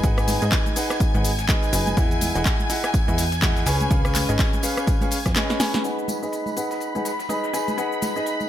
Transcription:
Already playing: G#5 G#6
0.03 G#1 D#4 G#4 B4 F#5, kick, closed hi-hat, tambourine, shaker
0.17 cross-stick, closed hi-hat, tambourine, shaker
0.28 snare, open hi-hat, tambourine, high conga, shaker
0.42 G#2 D#4 G#4 B4 D#5, closed hi-hat, tambourine, shaker
0.52 kick, snare, clap, closed hi-hat, tambourine, shaker
0.66 closed hi-hat, high conga, shaker
0.76 D#4 G#4 B4 F#5, closed hi-hat, open hi-hat, tambourine, shaker
0.90 cross-stick, snare, closed hi-hat, tambourine, shaker
1.00 kick, closed hi-hat, tambourine, shaker
1.14 G#1 D#4 G#4 B4 F#5, closed hi-hat, high conga, shaker
1.24 closed hi-hat, open hi-hat, tambourine, shaker
1.39 snare, closed hi-hat, tambourine, shaker
1.48 D#4 G#4 B4 D#5, kick, snare, clap, closed hi-hat, tambourine, high conga, shaker
1.62 closed hi-hat, tambourine, shaker
1.73 F#1 D#4 G#4 B4 G#5, closed hi-hat, open hi-hat, tambourine, shaker
1.87 closed hi-hat, tambourine, high conga, shaker
1.97 E2 E4 G#4 D#5 F#5, kick, closed hi-hat, tambourine, shaker
2.11 closed hi-hat, tambourine, shaker
2.21 closed hi-hat, open hi-hat, tambourine, high conga, shaker
2.35 E1 E4 G#4 D#5 F#5, closed hi-hat, tambourine, shaker
2.45 kick, snare, clap, closed hi-hat, tambourine, shaker
2.60 closed hi-hat, high conga, shaker
2.70 E4 G#4 D#5 F#5, closed hi-hat, open hi-hat, tambourine, shaker
2.84 cross-stick, snare, closed hi-hat, tambourine, shaker
2.94 kick, closed hi-hat, tambourine, shaker
3.07 E2 E4 G#4 D#5 F#5, closed hi-hat, high conga, shaker
3.18 snare, closed hi-hat, open hi-hat, tambourine, shaker
3.32 snare, closed hi-hat, tambourine, shaker
3.42 E4 G#4 D#5 F#5, kick, snare, clap, closed hi-hat, tambourine, high conga, shaker
3.56 snare, closed hi-hat, tambourine, shaker
3.66 C#2 C#4 G#4 B4 G#5, snare, closed hi-hat, open hi-hat, tambourine, shaker
3.80 closed hi-hat, tambourine, high conga, shaker
3.91 C#2 C#4 G#4 B4 F5, kick, closed hi-hat, tambourine, shaker
4.05 cross-stick, closed hi-hat, tambourine, shaker
4.15 snare, clap, open hi-hat, tambourine, high conga, shaker
4.29 G#1 C#4 G#4 B4 D#5, closed hi-hat, tambourine, shaker
4.39 kick, snare, clap, closed hi-hat, tambourine, shaker
4.53 closed hi-hat, tambourine, high conga, shaker
4.63 C#4 G#4 B4 F5, open hi-hat, tambourine, shaker
4.77 cross-stick, closed hi-hat, tambourine, shaker
4.87 kick, closed hi-hat, tambourine, shaker
5.01 C#4 G#4 B4 F5, closed hi-hat, tambourine, high conga, shaker
5.11 closed hi-hat, open hi-hat, tambourine, shaker
5.26 F2, kick, cross-stick, snare, closed hi-hat, tambourine, shaker
5.36 C#4 G#4 B4 D#5, snare, clap, closed hi-hat, tambourine, high conga, shaker
5.49 snare, closed hi-hat, tambourine, shaker
5.60 C#4 G#4 B4 G#5, snare, closed hi-hat, open hi-hat, tambourine, shaker
5.74 snare, closed hi-hat, tambourine, high conga, shaker
5.84 D#4 G#4 B4 F#5 B5 B6, closed hi-hat, tambourine, shaker
5.98 closed hi-hat, shaker
6.08 closed hi-hat, tambourine, high conga, shaker
6.23 D#4 G#4 B4 D#5, tambourine, shaker
6.33 closed hi-hat, tambourine, shaker
6.46 tambourine, high conga, shaker
6.57 D#4 G#4 B4 F#5, closed hi-hat, tambourine, shaker
6.71 snare, tambourine, shaker
6.80 closed hi-hat, tambourine, shaker
6.95 D#4 G#4 B4 F#5, tambourine, high conga, shaker
7.05 snare, closed hi-hat, tambourine, shaker
7.19 snare, tambourine, shaker
7.29 D#4 G#4 B4 D#5, closed hi-hat, tambourine, high conga, shaker
7.44 snare, shaker
7.54 D#4 G#4 B4 G#5, snare, closed hi-hat, tambourine, shaker
7.68 closed hi-hat, tambourine, high conga, shaker
7.78 D#4 G#4 B4 F#5, closed hi-hat, tambourine, shaker
7.92 shaker
8.02 snare, open hi-hat, tambourine, high conga, shaker
8.15 D#4 G#4 B4 D#5, tambourine, shaker
8.26 closed hi-hat, tambourine, shaker
8.40 tambourine, high conga, shaker

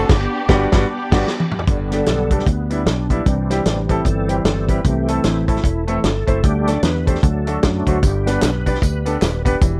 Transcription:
Already playing: F#5 D6
0.09 G1 B3 D4 G4 B5, kick, snare, crash
0.48 G1 G3 B3 D4 F#4 G4, kick, snare
0.72 G1 G3 B3 D4 F#4, kick, snare
0.88 B3 D4 G4
1.11 G1 G3 B3 D4 F#4, kick, snare, crash
1.28 snare
1.40 high tom
1.52 mid tom
1.59 floor tom
1.67 G1 G2 D3 G3 B3 D4 G4, kick, closed hi-hat
1.91 G3 B3 D4 G4 A4, snare, closed hi-hat
2.06 B1, snare, closed hi-hat
2.31 D3 G3 B3 D4 G4 A4, kick, closed hi-hat
2.39 snare
2.46 D2 B3, kick, closed hi-hat
2.70 G3 B3 D4 E4, closed hi-hat
2.86 B1 D4, snare, closed hi-hat
3.10 G3 B3 D4 E4, kick, closed hi-hat
3.25 C2 C3 E3 G3 C4 E4, kick, closed hi-hat
3.50 G3 C4 E4 G4, snare, closed hi-hat
3.65 A1, snare, closed hi-hat
3.89 G3 C4 E4 A4, kick, closed hi-hat
4.05 G1 A4, kick, closed hi-hat
4.28 G3 C4 E4 G4, closed hi-hat
4.45 G1 A4, snare, closed hi-hat
4.68 G3 C4 E4 G4 B4, kick, closed hi-hat
4.84 C2 C3 E3 A3 C4 G4 A4, kick, closed hi-hat
5.08 A3 C4 E4 A4, closed hi-hat
5.24 A1 E4, snare, closed hi-hat
5.48 A3 C4 E4 A4, kick, closed hi-hat
5.56 snare
5.64 E1, kick, closed hi-hat
5.88 E3 A3 C4 E4 A4, closed hi-hat
6.04 G1 A4, snare, closed hi-hat
6.27 F#1 A3 C4 E4 C5, kick, closed hi-hat
6.42 D2 D3 G3 A3 D4 G4, kick, closed hi-hat
6.67 A3 D4 G4 A4 D5, snare, closed hi-hat
6.83 E2 B4, snare, closed hi-hat
7.07 A3 D4 G4 A4 C5, kick, closed hi-hat
7.15 snare
7.23 D2 D3 F#3 A3 D4 F#4, kick, closed hi-hat
7.47 A3 D4 F#4 A4, closed hi-hat
7.63 F#2, kick, snare, closed hi-hat
7.87 D2 A3 D4 F#4 C5, kick, closed hi-hat
8.03 G1 G2 G3 B3 D4 G4, kick, closed hi-hat, tambourine
8.26 G3 B3 D4 G4 B4, snare, closed hi-hat, tambourine
8.42 B1, snare, clap, closed hi-hat, tambourine
8.66 B3 D4 G4 B4 D5, kick, closed hi-hat, tambourine
8.75 snare
8.82 D2 B4, kick, closed hi-hat, tambourine
9.05 B3 D4 G4 A4, closed hi-hat, tambourine
9.22 D#1, snare, clap, closed hi-hat, tambourine
9.45 B3 D4 G4 B4, kick, closed hi-hat, tambourine
9.61 E1 E3 E4, kick, closed hi-hat, tambourine

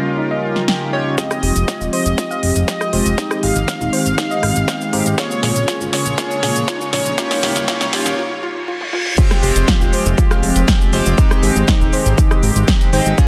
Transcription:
Already playing: C#3 G3 A#3 C#4 D#4 F4 G4 A#4
0.18 D#4
0.31 D#5
0.56 snare
0.68 C#4 D#4 G4 A#4 G5, snare
0.93 C#4 D#4 G4 C#5
1.18 F3 G#3 C4 F4 G4 D#5, kick, snare, closed hi-hat, riser, shaker
1.31 cross-stick, shaker
1.43 F1 G4, open hi-hat
1.56 F1, closed hi-hat, shaker
1.68 F4, kick, snare, closed hi-hat, shaker
1.81 D#1 F4, shaker
1.93 C5 D#5, open hi-hat
2.06 F1, closed hi-hat, shaker
2.18 F4, kick, snare, closed hi-hat, shaker
2.31 F5, shaker
2.43 F1, open hi-hat
2.56 F1, closed hi-hat, shaker
2.68 D#5 G5, kick, snare, closed hi-hat, shaker
2.81 cross-stick, shaker
2.93 F1 G#3 C4 F4 G4 C5, open hi-hat
3.06 F1, closed hi-hat, shaker
3.18 D#3 G#3 C4 D#4 G4, kick, snare, closed hi-hat, shaker
3.31 cross-stick, shaker
3.43 G#1 G4 F5, open hi-hat
3.56 G#1, closed hi-hat, shaker
3.68 D#4, kick, snare, closed hi-hat, shaker
3.81 D#1 D#4, shaker
3.93 C5, open hi-hat
4.06 G#1, closed hi-hat, shaker
4.18 D#4, kick, snare, closed hi-hat, shaker
4.31 D#5, shaker
4.43 G#1, cross-stick, open hi-hat
4.56 G#1, closed hi-hat, shaker
4.68 G5, kick, snare, closed hi-hat, shaker
4.81 shaker
4.93 G#1 G#3 C4 D#4 G4 C5, open hi-hat
5.06 G#1, closed hi-hat, shaker
5.18 C#3 A#3 C#4 F4 G#4 C#5, kick, snare, closed hi-hat, shaker
5.31 shaker
5.43 A#1 G#4, snare, open hi-hat
5.56 A#1, closed hi-hat, shaker
5.68 F4, kick, snare, closed hi-hat, shaker
5.81 G#1 F4, shaker
5.93 C#5, snare, open hi-hat
6.06 A#1, closed hi-hat, shaker
6.18 A#3 C#4 F4 G#4 C#5, kick, snare, closed hi-hat, shaker
6.31 shaker
6.43 A#1 G#4, snare, open hi-hat
6.56 A#1, closed hi-hat, shaker
6.68 F4, kick, snare, closed hi-hat, shaker
6.81 F4, shaker
6.93 A#1 C#5, snare, open hi-hat
7.06 A#1, closed hi-hat, shaker
7.18 C#3 G3 A#3 C#4 D#4 F4 G4 C#5, kick, snare, closed hi-hat, shaker
7.31 snare, open hi-hat, shaker
7.43 D#1 G4, snare, open hi-hat
7.56 D#1, snare, closed hi-hat, shaker
7.68 A#3 C#4 F4 G4 C#5, kick, snare, closed hi-hat, shaker
7.81 C#2, snare, shaker
7.93 G4, snare, open hi-hat
8.06 D#1, snare, closed hi-hat, shaker
8.18 F4, reverse cymbal
8.43 F4
8.68 F4
8.81 high tom
8.93 F4, mid tom
9.06 mid tom
9.18 F3 G#3 C4 F4 G4, kick, closed hi-hat, crash, shaker
9.31 cross-stick, snare, shaker
9.43 F1 G4, open hi-hat, shaker
9.56 F1, closed hi-hat, shaker
9.68 F4, kick, snare, closed hi-hat, shaker
9.81 D#1 F4, shaker
9.93 C5, open hi-hat, shaker
10.06 F1, closed hi-hat, shaker
10.18 F4, kick, closed hi-hat, shaker
10.31 F5, cross-stick, snare, shaker
10.43 F1, open hi-hat, shaker
10.56 F1, closed hi-hat, shaker
10.68 G5, kick, snare, closed hi-hat, shaker
10.81 shaker
10.93 F1 G#3 C4 F4 G4 C5, open hi-hat, shaker
11.06 F1, closed hi-hat, shaker
11.18 D#3 G#3 C4 D#4 G4, kick, closed hi-hat, shaker
11.31 cross-stick, shaker
11.43 G#1 G4, snare, open hi-hat, shaker
11.56 G#1, closed hi-hat, shaker
11.68 D#4, kick, snare, closed hi-hat, shaker
11.81 D#1 D#4, shaker
11.93 C5, open hi-hat, shaker
12.06 G#1, snare, closed hi-hat, shaker
12.18 D#4, kick, closed hi-hat, shaker
12.31 D#5, cross-stick, shaker
12.43 G#1, open hi-hat, shaker
12.56 G#1, closed hi-hat, shaker
12.68 G5, kick, snare, closed hi-hat, shaker
12.81 closed hi-hat, shaker
12.93 G#1 G#3 C4 D#4 G4 C5, open hi-hat, shaker
13.06 G#1, closed hi-hat, shaker
13.18 C#3 A#3 C#4 F4 G#4, kick, closed hi-hat, shaker

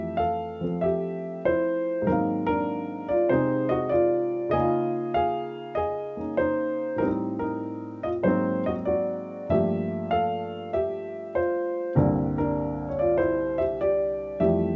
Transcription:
Already playing: F2 E3 A3 G4 E5
0.17 A4 F5
0.61 F3 C4 A4
0.81 G4 E5
1.45 E4 C5
2.02 G#2 D#3
2.06 F#3 A#3 D#4 A#4
2.11 C4 F5
2.47 D4 A#4
3.09 F4 D5
3.29 C3 G#3 C4 D#4 C5
3.34 G#4
3.69 F#4 D#5
3.89 F4 D5
4.49 C#3 A#3 G#4 D#5
4.56 D#4 F4
5.14 G#4 F5
5.75 G#4 D#5
6.17 A#3 C#4 D#4
6.37 D#4 C5
6.96 A2 G3 D#4 A#4
7.03 C4
7.07 D#4
7.39 D#4 A#4
8.03 F4 D#5
8.23 G#2 F#3 A#3 D#4 C5
8.28 C4
8.66 F#4 D#5
8.85 F#4 D5
9.49 G2 F3 A3 A#3 G4 E5
10.11 A4 F5
10.73 G4 E5
11.35 F4 C5
11.95 C2 G2 D3 G3 A#3 C4 D4 A#4
12.38 D4 A#4
12.89 C#5
12.99 F4 D5
13.18 E4 C5
13.58 G4 E5
13.81 G4 D5
14.40 F2 E3 G3 A3 G4 E5

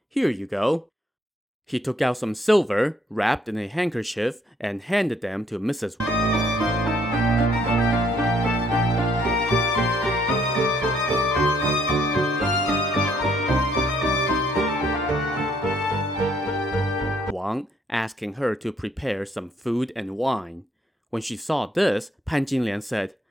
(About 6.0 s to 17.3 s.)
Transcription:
6.05 A1 A2 A3 D#4 D#5 D#6
6.33 D#4 D5 D6
6.59 A1 A2 C4 D#4 F4 C5 C6
6.85 D#4 A4 A5
7.11 A#1 A#2 D4 G4 G5
7.38 D4 F4 F5
7.52 A#4 A#5
7.65 A#1 A#2 A#3 D4 F4 A4 A5
7.78 G4 G5
7.91 D4 F4 F5
8.18 A#1 A#2 D4 G4 G5
8.44 D4 A4 A5
8.71 A#1 A#2 A#3 D4 F4 G4 G5
8.98 D4 F4 F5
9.24 A#1 A#2 G4 A#4 A#5
9.49 A#1 A#2 G4 D5 D6
9.77 A#1 A#2 D4 G4 C5 C6
10.03 A#1 A#2 G4 A#4 A#5
10.29 C2 C3 A4 D#5 D#6
10.55 C2 C3 A4 D5 D6
10.82 C2 C3 D#4 A4 C5 C6
10.95 D#5 D#6
11.08 C2 C3 A4 D5 D6
11.35 D2 D3 F#4 C5 C6
11.62 D2 D3 F#4 D#5 D#6
11.88 D2 D3 D4 F#4 D5 D6
12.13 D2 D3 F#4 C5 C6
12.41 G1 G2 D4 F5 F6
12.68 G1 G2 D4 D#5 D#6
12.94 G1 G2 D4 G4 D5 D6
13.07 C5 C6
13.19 G1 G2 D4 A#4 A#5
13.47 C2 C3 D#4 C5 C6
13.74 C2 C3 D#4 D5 D6
13.88 D#5 D#6
14.00 C2 C3 D#4 G4 D5 D6
14.28 C2 C3 D#4 C5 C6
14.54 D2 D3 A#3 D4 G4 A#4 A#5
14.68 A4 A5
14.81 D2 D3 G4 G5
14.94 F4 F5
15.08 D2 D3 A3 D4 F#4 A4 F#5
15.35 D2 D3 A4 A5
15.62 G1 G2 A4 A#4 A5
15.91 G1 G2 A#4
16.17 G1 G2 A#3 D4 G4 A#4 G5
16.45 G1 G2 A#4
16.72 G1 G2 A#3 A#4
17.00 G1 G2 A#4
17.27 G1 G2 A#3 A#4

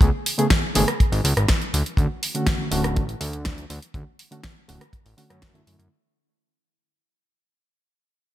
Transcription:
0.01 C#2 C#3 A3 B3 G#4, kick, closed hi-hat
0.26 open hi-hat
0.38 C#3 A3 B3 G#4, closed hi-hat
0.50 kick, snare, closed hi-hat
0.75 G#1 C#3 A3 B3 G#4, open hi-hat
0.88 cross-stick, closed hi-hat
1.00 kick, closed hi-hat
1.12 G#1, open hi-hat
1.24 C#2, open hi-hat
1.37 G#1, cross-stick, closed hi-hat
1.48 kick, snare, closed hi-hat
1.62 closed hi-hat
1.74 D2, open hi-hat
1.86 closed hi-hat
1.97 D2 D3 A3 C#4 F#4, kick, closed hi-hat
2.23 open hi-hat
2.35 D3 A3 C#4 F#4, closed hi-hat
2.47 kick, snare, closed hi-hat
2.71 D1 D3 A3 C#4 F#4, open hi-hat
2.84 cross-stick, closed hi-hat
2.95 A1 D3 A3 C#4 F#4, kick, closed hi-hat
3.09 closed hi-hat
3.21 D2, open hi-hat
3.33 closed hi-hat
3.45 kick, snare, closed hi-hat
3.58 closed hi-hat
3.70 D2, open hi-hat
3.82 closed hi-hat
3.94 D2 D3 A3 C#4 F#4, kick, closed hi-hat
4.19 open hi-hat
4.31 D3 A3 C#4 F#4, closed hi-hat
4.44 kick, snare, closed hi-hat
4.68 D1 D3 A3 C#4 F#4, open hi-hat
4.81 cross-stick, closed hi-hat
4.93 kick, closed hi-hat
5.06 A1, open hi-hat
5.17 D3 A3 C#4 F#4, open hi-hat
5.30 F#2, cross-stick, closed hi-hat
5.42 kick, snare, closed hi-hat
5.54 D3 A3 C#4 E4, closed hi-hat
5.67 F#2, open hi-hat
5.79 F#2, closed hi-hat

